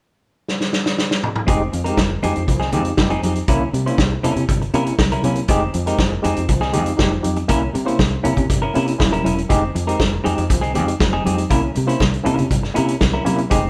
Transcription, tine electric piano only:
1.48 1.61 G#3 medium
1.48 1.61 D#4 medium
1.48 1.62 G4 medium
1.74 1.86 F3 soft
1.87 1.99 G#3 medium
1.87 2.00 D#4 medium
1.87 2.00 G4 medium
2.01 2.12 F3 medium
2.24 2.37 G#3 medium
2.24 2.35 D#4 medium
2.24 2.35 G4 medium
2.36 2.41 D#4 soft
2.36 2.41 G4 soft
2.49 2.61 F3 medium
2.73 2.86 G#3 medium
2.73 2.86 D#4 medium
2.73 2.86 G4 medium
2.87 2.91 D#4 soft
2.87 2.92 G4 soft
2.99 3.12 D#4 medium
2.99 3.12 G4 medium
3.12 3.24 F3 medium
3.25 3.37 D#4 medium
3.25 3.37 G4 medium
3.50 3.62 A#3 medium
3.50 3.62 C#4 medium
3.50 3.62 E4 loud
3.75 3.87 C3 soft
3.75 3.87 G3 soft
3.88 4.00 A#3 medium
3.88 4.00 C#4 medium
3.88 4.01 E4 medium
4.00 4.12 C3 medium
4.00 4.12 G3 medium
4.24 4.37 A#3 medium
4.24 4.36 C#4 medium
4.24 4.36 E4 medium
4.37 4.42 C#4 soft
4.37 4.42 E4 soft
4.49 4.62 C3 medium
4.49 4.62 G3 medium
4.74 4.87 A#3 medium
4.74 4.87 C#4 medium
4.74 4.87 E4 medium
4.88 4.92 C#4 soft
4.88 4.92 E4 soft
5.00 5.05 C#4 soft
5.00 5.05 E4 soft
5.13 5.25 C3 medium
5.13 5.25 G3 medium
5.24 5.37 A#3 medium
5.24 5.37 C#4 medium
5.24 5.38 E4 medium
5.49 5.62 G#3 medium
5.49 5.62 D#4 medium
5.49 5.62 G4 loud
5.74 5.87 F3 medium
5.86 5.99 G#3 medium
5.86 5.99 D#4 medium
5.86 5.99 G4 medium
5.98 6.11 F3 medium
6.22 6.36 G#3 medium
6.22 6.34 D#4 medium
6.22 6.35 G4 medium
6.35 6.41 D#4 soft
6.35 6.41 G4 soft
6.48 6.62 F3 medium
6.73 6.87 G#3 medium
6.73 6.85 D#4 medium
6.73 6.85 G4 medium
6.86 6.92 D#4 soft
6.86 6.92 G4 soft
6.97 7.11 D#4 medium
6.97 7.12 G4 medium
7.11 7.24 F3 medium
7.23 7.37 D#4 medium
7.23 7.37 G4 medium
7.48 7.62 A#3 medium
7.48 7.62 C#4 medium
7.48 7.62 E4 medium
7.73 7.87 C3 medium
7.73 7.87 G3 soft
7.85 7.99 A#3 medium
7.85 7.99 C#4 medium
7.85 7.99 E4 medium
7.98 8.12 C3 medium
7.98 8.12 G3 medium
8.23 8.37 A#3 medium
8.23 8.35 C#4 medium
8.23 8.35 E4 medium
8.36 8.42 C#4 soft
8.36 8.42 E4 soft
8.49 8.62 C3 medium
8.49 8.62 G3 medium
8.74 8.87 A#3 medium
8.74 8.85 C#4 medium
8.74 8.85 E4 medium
8.87 8.92 C#4 soft
8.87 8.92 E4 soft
8.98 9.12 C#4 medium
8.98 9.12 E4 medium
9.12 9.25 C3 medium
9.12 9.25 G3 medium
9.24 9.38 C#4 medium
9.24 9.38 E4 medium
9.49 9.63 G#3 medium
9.49 9.63 D#4 medium
9.49 9.63 G4 loud
9.75 9.88 F3 soft
9.87 10.01 G#3 medium
9.87 10.01 D#4 medium
9.87 10.01 G4 medium
10.00 10.13 F3 medium
10.24 10.38 G#3 medium
10.24 10.36 D#4 medium
10.24 10.37 G4 medium
10.37 10.43 D#4 soft
10.37 10.43 G4 soft
10.50 10.63 F3 medium
10.75 10.88 G#3 medium
10.75 10.87 D#4 medium
10.75 10.87 G4 medium
10.88 10.93 D#4 soft
10.88 10.93 G4 soft
11.00 11.13 F3 medium
11.25 11.38 G#3 medium
11.25 11.37 D#4 medium
11.25 11.37 G4 medium
11.38 11.43 D#4 soft
11.38 11.43 G4 soft
11.50 11.63 A#3 medium
11.50 11.64 C#4 medium
11.50 11.64 E4 medium
11.75 11.89 C3 medium
11.75 11.88 G3 soft
11.86 12.00 A#3 medium
11.86 12.01 C#4 medium
11.86 12.01 E4 medium
12.00 12.14 C3 soft
12.00 12.14 G3 medium
12.23 12.38 A#3 medium
12.23 12.35 C#4 medium
12.23 12.35 E4 medium
12.36 12.42 C#4 soft
12.36 12.42 E4 soft
12.49 12.63 C3 medium
12.49 12.63 G3 medium
12.74 12.88 A#3 medium
12.74 12.85 C#4 medium
12.74 12.85 E4 medium
12.86 12.93 C#4 soft
12.86 12.93 E4 soft
13.25 13.39 A#3 medium
13.25 13.39 C#4 medium
13.25 13.39 E4 medium
13.50 13.64 G#3 medium
13.50 13.64 D#4 medium
13.50 13.64 G4 medium

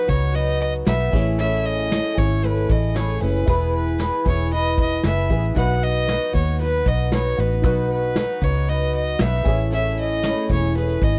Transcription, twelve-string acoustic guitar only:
0.07 0.33 B3 soft
0.07 0.34 D#4 medium
0.07 0.34 F#4 soft
0.33 0.84 F#3 medium
0.33 0.85 B3 medium
0.33 0.86 D#4 medium
0.33 0.87 F#4 medium
0.85 1.12 F#3 medium
0.85 1.13 B3 medium
0.85 1.12 D#4 medium
0.85 1.11 F#4 medium
1.11 1.38 C#4 soft
1.11 1.39 E4 medium
1.11 1.38 G#4 medium
1.38 1.89 A3 medium
1.38 1.89 C#4 medium
1.38 1.91 E4 medium
1.38 1.92 G#4 medium
1.90 2.17 A3 medium
1.90 2.17 C#4 medium
1.90 2.16 E4 medium
1.90 2.14 G#4 medium
2.15 2.42 C#4 soft
2.15 2.43 E4 soft
2.15 2.42 G#4 medium
2.42 2.93 A3 medium
2.42 2.95 C#4 medium
2.42 2.96 E4 medium
2.42 2.97 G#4 medium
2.94 3.21 A3 medium
2.94 3.22 C#4 medium
2.94 3.21 E4 medium
2.94 3.19 G#4 medium
3.21 3.47 C#4 soft
3.21 3.47 E4 medium
3.21 3.47 G#4 medium
3.47 3.97 E3 medium
3.47 3.99 B3 medium
3.47 4.00 E4 medium
3.47 4.00 G#4 medium
3.99 4.25 E3 medium
3.99 4.26 B3 medium
3.99 4.25 E4 medium
3.99 4.23 G#4 medium
4.24 4.51 B3 soft
4.24 4.52 E4 soft
4.24 4.51 G#4 medium
4.51 5.02 E3 medium
4.51 5.04 B3 medium
4.51 5.04 E4 medium
4.51 5.05 G#4 medium
5.03 5.29 E3 medium
5.03 5.30 B3 medium
5.03 5.30 E4 medium
5.03 5.29 G#4 medium
5.30 5.55 B3 soft
5.30 5.56 E4 soft
5.30 5.56 G#4 medium
5.55 6.07 B2 medium
5.55 6.05 F#3 medium
5.55 6.07 B3 medium
5.55 6.08 D#4 medium
5.55 6.08 F#4 medium
6.07 6.33 F#3 medium
6.07 6.34 B3 medium
6.07 6.33 D#4 medium
6.07 6.32 F#4 medium
6.33 6.59 B3 soft
6.33 6.60 D#4 soft
6.33 6.59 F#4 medium
6.59 7.10 F#3 soft
6.59 7.11 B3 medium
6.59 7.12 D#4 medium
6.59 7.13 F#4 medium
7.12 7.38 F#3 medium
7.12 7.38 B3 medium
7.12 7.39 D#4 medium
7.12 7.36 F#4 medium
7.37 7.64 B3 soft
7.37 7.64 D#4 soft
7.37 7.64 F#4 medium
7.64 8.16 B2 medium
7.64 8.15 F#3 medium
7.64 8.16 B3 medium
7.64 8.17 D#4 medium
7.64 8.17 F#4 medium
8.16 8.42 F#3 medium
8.16 8.42 B3 medium
8.16 8.41 D#4 medium
8.16 8.40 F#4 medium
8.41 8.67 B3 soft
8.41 8.68 D#4 medium
8.41 8.67 F#4 soft
8.67 9.18 F#3 medium
8.67 9.19 B3 medium
8.67 9.20 D#4 medium
8.67 9.20 F#4 medium
9.19 9.45 F#3 medium
9.19 9.46 B3 medium
9.19 9.46 D#4 medium
9.19 9.44 F#4 medium
9.44 9.70 C#4 soft
9.44 9.71 E4 medium
9.44 9.71 G#4 medium
9.70 10.21 A3 medium
9.70 10.23 C#4 medium
9.70 10.24 E4 medium
9.70 10.24 G#4 medium
10.22 10.49 A3 medium
10.22 10.50 C#4 medium
10.22 10.49 E4 medium
10.22 10.48 G#4 medium
10.49 10.75 C#4 soft
10.49 10.76 E4 soft
10.49 10.75 G#4 medium
10.75 11.19 A3 medium
10.75 11.19 C#4 medium
10.75 11.19 E4 medium
10.75 11.19 G#4 medium

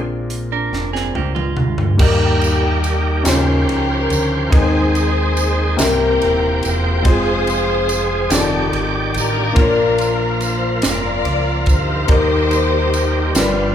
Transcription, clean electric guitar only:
0.52 0.92 D4 soft
0.52 0.92 A#4 soft
0.93 1.14 C4 medium
0.93 1.14 G#4 medium
1.16 1.36 A#3 medium
1.16 1.34 G4 medium
1.35 1.96 G#3 soft
1.35 1.96 F4 medium

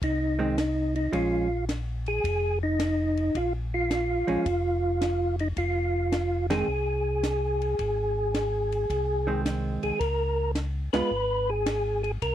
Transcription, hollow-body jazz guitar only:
0.39 0.55 D#3 medium
0.39 0.55 G#3 medium
0.39 0.56 C4 medium
1.12 1.46 F3 medium
1.12 1.47 G#3 medium
1.12 1.47 C#4 medium
4.27 4.44 F3 medium
4.27 4.44 G#3 medium
4.27 4.45 C#4 medium
6.50 6.66 D#3 medium
6.50 6.66 G#3 medium
6.50 6.67 C4 medium
9.27 9.97 D#3 soft
9.27 9.97 G#3 medium
9.27 9.97 C4 medium
10.94 11.10 G#3 medium
10.94 11.10 B3 medium
10.94 11.10 F4 medium

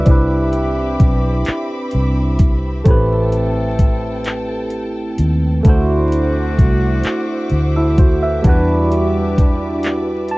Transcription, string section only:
0.00 2.82 E5 medium
0.06 2.83 C4 medium
0.06 2.83 B5 medium
0.06 2.83 D6 medium
2.85 5.62 A4 medium
2.85 5.62 G5 medium
2.85 5.62 A5 medium
5.63 8.41 C5 medium
5.63 10.38 E5 medium
5.63 8.41 F#5 medium
5.63 10.38 D6 medium
8.45 10.38 B4 medium
8.45 10.38 D5 medium

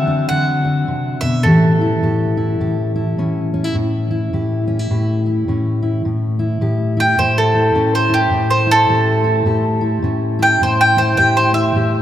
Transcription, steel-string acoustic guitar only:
0.00 0.29 D3 medium
0.00 1.42 F#3 medium
0.00 1.43 C4 medium
0.00 0.29 F#4 medium
0.07 0.64 D4 medium
0.31 0.88 D3 medium
0.31 1.46 F#4 medium
0.65 1.42 D4 medium
0.88 1.22 C3 medium
1.22 1.45 B2 medium
1.45 2.02 A2 medium
1.45 6.04 E3 medium
1.45 3.19 C#4 medium
1.45 1.81 E4 medium
1.45 2.03 G4 medium
1.81 2.37 E4 medium
2.03 2.60 A2 medium
2.03 2.61 G4 medium
2.37 2.95 E4 medium
2.60 3.18 A2 medium
2.60 3.78 G4 medium
2.96 3.53 E4 medium
3.18 3.74 A2 medium
3.18 3.54 C#4 medium
3.54 3.64 C#4 medium
3.64 3.75 E4 medium
3.75 4.32 A2 medium
4.11 4.67 E4 medium
4.33 4.89 A2 medium
4.33 4.90 G4 medium
4.68 4.79 C#4 medium
4.79 5.24 E4 soft
4.91 5.47 A2 medium
4.91 6.02 G4 medium
5.26 5.81 E4 soft
5.48 6.02 A2 medium
5.48 6.02 C#4 medium
5.82 6.02 E4 medium
6.05 6.61 A2 medium
6.39 6.96 E4 medium
6.61 7.18 A2 medium
6.61 7.19 G4 medium
6.97 7.54 E4 medium
7.19 7.74 A2 medium
7.19 8.34 G4 medium
7.54 8.09 E4 medium
7.75 8.30 A2 medium
7.75 8.93 C#4 medium
8.09 8.66 E4 medium
8.31 8.89 A2 medium
8.67 9.24 E4 medium
8.89 9.45 A2 medium
8.89 9.46 G4 medium
9.24 9.81 E4 medium
9.46 10.02 A2 medium
9.46 10.64 G4 medium
9.81 10.39 E4 medium
10.03 10.61 A2 medium
10.03 11.22 C#4 medium
10.39 10.96 E4 medium
10.61 11.18 A2 medium
10.97 11.53 E4 medium
11.18 11.75 A2 medium
11.18 11.76 G4 medium
11.53 12.02 E4 medium
11.75 12.02 A2 medium
11.75 12.02 G4 medium

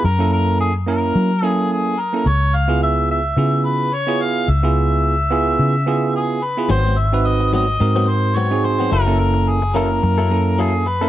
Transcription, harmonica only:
0.05 0.30 A#4 loud
0.33 0.58 A#4 medium
0.61 0.73 G#4 medium
0.89 1.46 A#4 medium
1.46 1.72 G#4 medium
1.72 2.01 G#4 medium
1.99 2.29 A#4 medium
2.28 2.56 C#5 loud
2.55 2.82 F5 loud
2.83 3.08 E5 loud
3.11 3.67 E5 medium
3.65 3.95 B4 medium
3.94 4.23 C#5 medium
4.22 4.51 F5 medium
4.49 6.15 E5 loud
6.16 6.45 G#4 medium
6.43 6.70 B4 medium
6.71 7.00 C5 loud
6.98 7.28 E5 medium
7.26 7.53 D#5 medium
7.54 8.11 D#5 medium
8.09 8.38 C5 medium
8.37 8.66 C#5 medium
8.64 8.91 C5 medium
8.92 9.18 A#4 loud
9.20 9.50 A#4 medium
9.48 9.78 G#4 medium
9.76 10.61 A#4 medium
10.60 10.89 G#4 medium
10.87 11.08 B4 medium

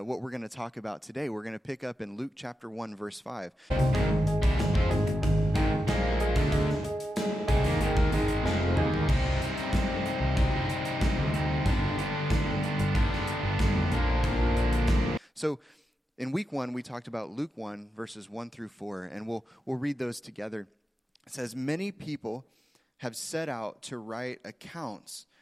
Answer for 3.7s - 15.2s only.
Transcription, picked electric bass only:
3.79 3.94 C2 medium
3.95 4.10 G#1 loud
4.11 4.41 G#1 medium
4.43 4.57 C2 medium
4.58 4.74 G#1 medium
4.75 4.90 F2 medium
4.91 5.06 G#1 medium
5.06 5.22 G#1 medium
5.24 5.54 G#1 medium
5.56 5.71 G#1 medium
5.72 muted picked electric bass stroke soft
5.87 6.32 A#1 medium
6.36 6.66 D2 medium
7.49 7.64 C2 medium
7.65 7.79 D#2 medium
7.79 7.95 G#1 medium
7.97 8.12 D#2 medium
8.12 8.42 G#1 medium
8.43 8.74 F1 medium
8.76 9.06 D#2 medium
9.09 9.35 C2 loud
10.20 10.47 C2 medium
11.18 11.58 D2 medium
11.66 11.93 G1 medium
12.79 13.06 G1 medium
13.43 13.57 G1 medium
13.60 13.73 G2 medium
13.76 13.89 F2 medium
13.92 14.98 A#1 medium

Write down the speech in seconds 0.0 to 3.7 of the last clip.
what we're going to talk about today. We're going to pick up in Luke chapter 1, verse 5.